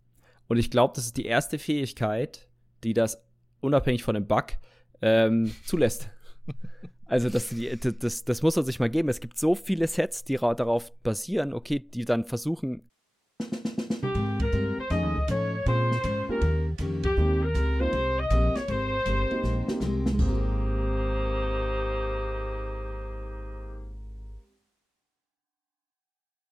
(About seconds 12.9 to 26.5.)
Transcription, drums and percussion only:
13.40 snare
13.52 snare
13.65 snare
13.78 snare
13.90 snare
14.03 mid tom
14.15 kick, ride
14.40 kick, ride
14.52 hi-hat pedal
14.90 kick, snare, ride
15.15 kick
15.28 hi-hat pedal, ride
15.66 kick, ride
15.91 snare
16.03 kick, hi-hat pedal, ride
16.41 kick, ride
16.78 kick, hi-hat pedal, ride
17.03 kick, ride
17.55 hi-hat pedal, ride
17.93 kick, ride
18.30 kick, hi-hat pedal, ride
18.55 snare, ride
18.68 kick, ride
19.06 kick, hi-hat pedal, ride
19.31 ride
19.44 snare
19.68 snare
19.80 snare, hi-hat pedal
20.06 snare
20.19 kick, splash

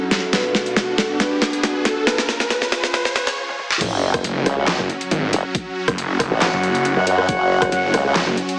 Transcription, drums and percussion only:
0.11 snare, open hi-hat
0.33 snare, closed hi-hat
0.55 snare
0.66 closed hi-hat
0.77 snare, closed hi-hat
0.98 snare, open hi-hat
1.20 snare, closed hi-hat
1.42 snare, closed hi-hat
1.53 closed hi-hat
1.63 snare, closed hi-hat
1.85 snare, open hi-hat
2.07 snare, closed hi-hat
2.18 snare
2.29 snare
2.40 snare, closed hi-hat
2.50 snare, closed hi-hat
2.62 snare
2.72 snare, open hi-hat
2.84 snare
2.94 snare, closed hi-hat
3.05 snare
3.16 snare, closed hi-hat
3.27 snare, closed hi-hat
3.49 high tom
3.59 mid tom
3.71 snare
3.81 kick, closed hi-hat, crash
4.14 kick, cross-stick, closed hi-hat
4.24 closed hi-hat
4.46 cross-stick, open hi-hat
4.68 snare, clap, closed hi-hat
4.79 cross-stick
4.90 closed hi-hat
5.01 closed hi-hat
5.11 closed hi-hat
5.33 open hi-hat
5.55 kick, closed hi-hat
5.88 kick, cross-stick, closed hi-hat
5.98 closed hi-hat
6.20 kick, cross-stick, open hi-hat
6.42 snare, clap, closed hi-hat
6.63 closed hi-hat
6.75 closed hi-hat
6.85 closed hi-hat
7.07 open hi-hat
7.18 cross-stick
7.29 kick, closed hi-hat
7.62 kick, cross-stick, closed hi-hat
7.72 closed hi-hat
7.94 cross-stick, open hi-hat
8.16 snare, clap, closed hi-hat
8.27 cross-stick
8.37 closed hi-hat
8.49 closed hi-hat

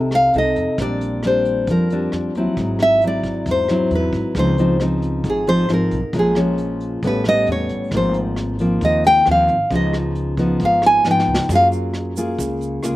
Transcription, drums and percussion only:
0.11 cross-stick, closed hi-hat
0.33 closed hi-hat
0.56 closed hi-hat
0.78 kick, cross-stick, closed hi-hat
1.01 closed hi-hat
1.23 cross-stick, closed hi-hat
1.45 closed hi-hat
1.67 kick, closed hi-hat
1.90 closed hi-hat
2.12 cross-stick, closed hi-hat
2.35 closed hi-hat
2.57 kick, closed hi-hat
2.79 cross-stick, closed hi-hat
3.01 closed hi-hat
3.23 kick, closed hi-hat
3.46 kick, closed hi-hat
3.68 cross-stick, closed hi-hat
3.91 closed hi-hat
4.13 kick, closed hi-hat
4.35 kick, cross-stick, closed hi-hat
4.58 closed hi-hat
4.80 cross-stick, closed hi-hat
5.02 closed hi-hat
5.24 kick, closed hi-hat
5.47 closed hi-hat
5.69 cross-stick, closed hi-hat
5.91 closed hi-hat
6.13 kick, closed hi-hat
6.35 cross-stick, closed hi-hat
6.58 closed hi-hat
6.80 closed hi-hat
7.03 kick, closed hi-hat
7.24 cross-stick, closed hi-hat
7.46 closed hi-hat
7.69 closed hi-hat
7.91 kick, cross-stick, closed hi-hat
8.14 closed hi-hat
8.36 cross-stick, closed hi-hat
8.59 closed hi-hat
8.81 kick, closed hi-hat
9.04 closed hi-hat
9.26 cross-stick, closed hi-hat
9.48 closed hi-hat
9.71 kick, closed hi-hat
9.93 cross-stick, closed hi-hat
10.15 closed hi-hat
10.37 kick, closed hi-hat
10.60 kick, closed hi-hat
10.82 cross-stick, closed hi-hat
11.04 snare
11.19 snare
11.34 snare
11.49 kick, cross-stick, closed hi-hat, shaker
11.71 closed hi-hat, shaker
11.94 cross-stick, closed hi-hat
12.16 closed hi-hat, shaker
12.38 kick, closed hi-hat, shaker
12.61 closed hi-hat, shaker
12.83 cross-stick, closed hi-hat, shaker

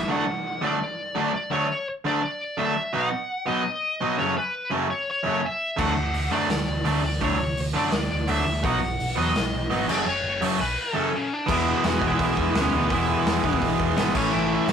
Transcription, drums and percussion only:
5.79 kick, crash
6.14 open hi-hat
6.50 snare, open hi-hat
6.85 open hi-hat
7.21 kick, open hi-hat
7.57 open hi-hat
7.92 snare, open hi-hat
8.28 open hi-hat
8.64 kick, open hi-hat
9.00 open hi-hat
9.35 snare, open hi-hat
9.71 open hi-hat
9.89 crash
10.42 open hi-hat
11.48 kick, crash
11.84 snare, open hi-hat
12.02 kick
12.11 kick
12.19 kick, open hi-hat
12.37 kick
12.55 snare, open hi-hat
12.90 kick, open hi-hat
13.26 snare, open hi-hat
13.44 kick
13.53 kick
13.62 kick, open hi-hat
13.80 kick
13.97 snare, open hi-hat
14.15 kick, crash
14.68 snare, open hi-hat

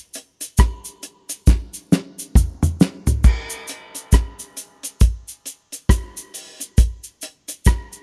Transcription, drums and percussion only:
0.14 closed hi-hat, cabasa
0.41 closed hi-hat, cabasa
0.58 kick, cross-stick, closed hi-hat, cabasa
0.85 cabasa
1.03 closed hi-hat, cabasa
1.29 closed hi-hat, cabasa
1.47 kick, snare, cabasa
1.74 cabasa
1.92 snare, cabasa
2.19 cabasa
2.35 kick, mid tom, cabasa
2.63 mid tom, cabasa
2.80 snare, cabasa
3.07 floor tom, cabasa
3.24 kick, crash, cabasa
3.50 cabasa
3.68 closed hi-hat, cabasa
3.95 closed hi-hat, cabasa
4.12 kick, cross-stick, closed hi-hat, cabasa
4.39 cabasa
4.57 closed hi-hat, cabasa
4.83 closed hi-hat, cabasa
5.01 kick, closed hi-hat, cabasa
5.28 cabasa
5.46 closed hi-hat, cabasa
5.72 closed hi-hat, cabasa
5.89 kick, cross-stick, closed hi-hat, cabasa
6.17 cabasa
6.34 open hi-hat, cabasa
6.60 closed hi-hat, cabasa
6.78 kick, closed hi-hat, cabasa
7.04 cabasa
7.22 closed hi-hat, cabasa
7.48 closed hi-hat, cabasa
7.65 kick, cross-stick, closed hi-hat, cabasa
7.93 cabasa

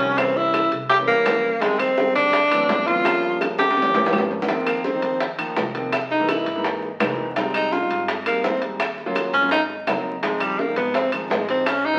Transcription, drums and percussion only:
0.00 high bongo, high timbale
0.18 high bongo, high timbale, claves
0.36 high bongo
0.54 high bongo, high timbale, claves
0.72 high bongo, high timbale
0.90 high bongo
1.08 high bongo
1.26 high bongo, low bongo, high timbale, low timbale, claves
1.61 high bongo, high timbale
1.79 high bongo, high timbale, claves
1.98 high bongo
2.16 high bongo, high timbale
2.33 high bongo, high timbale
2.51 high timbale, claves
2.69 high bongo, low bongo, low timbale
2.87 high bongo, high timbale
3.05 high bongo, high timbale, claves
3.23 high bongo
3.41 high bongo, high timbale, claves
3.59 high bongo, high timbale
3.71 high bongo
3.77 high timbale
3.82 low bongo
3.94 low bongo, low timbale
4.06 low bongo
4.13 low timbale, claves
4.18 low bongo
4.31 low timbale
4.42 low bongo
4.48 high bongo, high timbale
4.67 high bongo, high timbale, claves
4.84 high bongo
5.02 high bongo, high timbale
5.20 high bongo, high timbale
5.39 high timbale, claves
5.56 high bongo, low bongo, low timbale
5.75 high bongo, high timbale
5.92 high bongo, high timbale, claves
6.11 high bongo
6.29 high bongo, high timbale, claves
6.46 high bongo, high timbale
6.64 high bongo
6.82 high bongo
7.00 high bongo, low bongo, high timbale, low timbale, claves
7.36 high bongo, high timbale
7.54 high bongo, high timbale, claves
7.72 high bongo
7.90 high bongo, high timbale
8.08 high bongo, high timbale
8.26 high timbale, claves
8.44 high bongo, low bongo
8.62 high bongo, high timbale
8.80 high bongo, high timbale, claves
8.98 high bongo
9.15 high bongo, high timbale, claves
9.34 high bongo, high timbale
9.51 high bongo
9.70 high bongo
9.87 high bongo, low bongo, high timbale, claves
10.23 high bongo, high timbale
10.40 high bongo, high timbale, claves
10.59 high bongo
10.76 high bongo, high timbale
10.94 high bongo, high timbale
11.12 high timbale, claves
11.30 high bongo, low bongo, low timbale
11.49 high bongo, high timbale
11.66 high bongo, high timbale, claves
11.85 high bongo

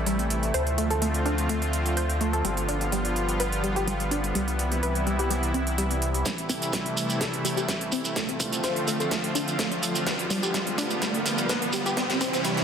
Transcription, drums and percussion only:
0.06 closed hi-hat
0.19 closed hi-hat
0.30 closed hi-hat
0.43 closed hi-hat
0.54 closed hi-hat
0.67 closed hi-hat
0.78 closed hi-hat
0.91 closed hi-hat
1.02 closed hi-hat
1.14 closed hi-hat
1.26 closed hi-hat
1.38 closed hi-hat
1.49 closed hi-hat
1.62 closed hi-hat
1.73 closed hi-hat
1.86 closed hi-hat
1.97 closed hi-hat
2.10 closed hi-hat
2.21 closed hi-hat
2.33 closed hi-hat
2.45 closed hi-hat
2.57 closed hi-hat
2.69 closed hi-hat
2.81 closed hi-hat
2.92 closed hi-hat
3.05 closed hi-hat
3.16 closed hi-hat
3.29 closed hi-hat
3.40 closed hi-hat
3.52 closed hi-hat
3.64 closed hi-hat
3.76 closed hi-hat
3.88 closed hi-hat
4.00 closed hi-hat
4.11 closed hi-hat
4.24 closed hi-hat
4.35 closed hi-hat
4.48 closed hi-hat
4.59 closed hi-hat
4.72 closed hi-hat
4.83 closed hi-hat
4.95 closed hi-hat
5.07 closed hi-hat
5.19 closed hi-hat
5.30 closed hi-hat
5.43 closed hi-hat
5.54 closed hi-hat
5.67 closed hi-hat
5.78 closed hi-hat
5.91 closed hi-hat
6.02 closed hi-hat
6.14 closed hi-hat
6.25 kick, snare, closed hi-hat, shekere
6.38 closed hi-hat
6.49 kick, open hi-hat, shekere
6.62 closed hi-hat, shekere
6.73 kick, snare, closed hi-hat, shekere
6.86 closed hi-hat
6.97 open hi-hat, shekere
7.09 closed hi-hat, shekere
7.21 kick, snare, closed hi-hat, shekere
7.34 closed hi-hat
7.45 open hi-hat, shekere
7.57 closed hi-hat, shekere
7.69 kick, snare, closed hi-hat, shekere
7.81 closed hi-hat
7.92 open hi-hat, shekere
8.05 closed hi-hat, shekere
8.16 kick, snare, closed hi-hat, shekere
8.29 closed hi-hat
8.40 kick, open hi-hat, shekere
8.53 closed hi-hat, shekere
8.64 kick, snare, closed hi-hat, shekere
8.76 closed hi-hat
8.88 open hi-hat, shekere
9.00 closed hi-hat, shekere
9.11 kick, snare, closed hi-hat, shekere
9.24 closed hi-hat
9.35 open hi-hat, shekere
9.48 closed hi-hat, shekere
9.59 kick, snare, closed hi-hat, shekere
9.72 closed hi-hat
9.83 open hi-hat, shekere
9.95 closed hi-hat, shekere
10.07 kick, snare, closed hi-hat, shekere
10.19 closed hi-hat
10.30 kick, snare, open hi-hat, shekere
10.43 closed hi-hat, shekere
10.54 kick, snare, closed hi-hat, shekere
10.67 closed hi-hat
10.78 snare, open hi-hat, shekere
10.90 closed hi-hat, shekere
11.02 kick, snare, closed hi-hat, shekere
11.14 closed hi-hat
11.26 snare, open hi-hat, shekere
11.38 closed hi-hat, shekere
11.49 kick, snare, closed hi-hat, shekere
11.62 closed hi-hat
11.73 snare, open hi-hat, shekere
11.86 closed hi-hat, shekere
11.97 kick, snare, closed hi-hat, shekere
12.10 snare, closed hi-hat
12.21 kick, snare, open hi-hat, shekere
12.33 snare, closed hi-hat, shekere
12.44 kick, snare, closed hi-hat, shekere
12.57 snare, closed hi-hat

